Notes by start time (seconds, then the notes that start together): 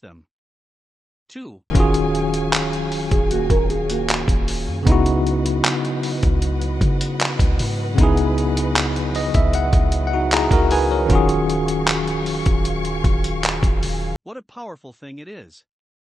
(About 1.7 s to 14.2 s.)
Already playing: F#3 C#5 F5 G#5
1.71 D#1 D#3 C#4, kick
1.75 F4 F#4, closed hi-hat
1.80 G#4
1.94 closed hi-hat
2.15 closed hi-hat
2.34 closed hi-hat
2.53 C#1, clap, closed hi-hat
2.73 closed hi-hat
2.92 open hi-hat
3.11 D#1 G#4, kick, closed hi-hat
3.30 A#3 F#4, closed hi-hat
3.50 D#1 C#4 A#4, kick, closed hi-hat
3.70 G#4, closed hi-hat
3.89 A#3 F#4, closed hi-hat
4.09 clap, closed hi-hat
4.28 D#1, kick, closed hi-hat
4.48 open hi-hat
4.67 F#2
4.83 C#2 C#3 F#3 B3 B4 D#5 F#5, kick, closed hi-hat
4.87 D#4 E4
4.92 F#4
5.06 closed hi-hat
5.27 closed hi-hat
5.46 closed hi-hat
5.64 clap, closed hi-hat
5.85 closed hi-hat
6.03 open hi-hat
6.23 C#2, kick, closed hi-hat
6.42 closed hi-hat
6.61 closed hi-hat
6.81 C#3, kick, closed hi-hat
7.01 closed hi-hat
7.20 clap, closed hi-hat
7.39 C#2, kick, closed hi-hat
7.59 G#2, open hi-hat
7.94 C#2 C#3 B3, kick, closed hi-hat
7.99 D#4 E4
8.03 G#4
8.17 closed hi-hat
8.38 closed hi-hat
8.57 closed hi-hat
8.76 clap, closed hi-hat
8.96 closed hi-hat
9.15 D#5, open hi-hat
9.34 C#2 E5, kick, closed hi-hat
9.53 F#5, closed hi-hat
9.73 C#2, kick, closed hi-hat
9.92 closed hi-hat
10.07 F#5
10.13 D#4 F#4
10.32 E4 G#4 A#5, clap, closed hi-hat
10.51 C#2 F#4 A#4, kick, closed hi-hat
10.71 G#4 B4 G#5, open hi-hat
10.91 A#4 C#5
11.06 D#1 D#3 C#4 F5 G#5 C#6, kick, closed hi-hat
11.11 F4 F#4
11.15 G#4
11.29 closed hi-hat
11.50 closed hi-hat
11.68 closed hi-hat
11.87 clap, closed hi-hat
12.08 closed hi-hat
12.26 open hi-hat
12.46 D#1, kick, closed hi-hat
12.65 closed hi-hat
12.85 closed hi-hat
13.04 D#1, kick, closed hi-hat
13.24 closed hi-hat
13.44 clap, closed hi-hat
13.63 D#1, kick, closed hi-hat
13.83 D#1, open hi-hat